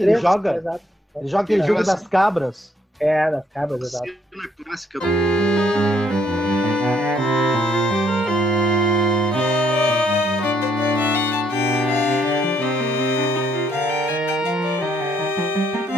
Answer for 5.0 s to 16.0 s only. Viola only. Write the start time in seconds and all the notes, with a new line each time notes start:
5.02 F4
5.57 D#4
5.75 C#4
5.93 C4
6.11 D4
7.19 E4
7.73 F4
7.92 G4
8.09 A#4
8.27 F4
9.34 D#4
10.43 D4
11.52 D4
12.62 C4
12.81 A#3
12.99 C4
13.17 D4
13.35 D#4
13.53 F4
13.71 A#4
14.81 G4
15.90 C4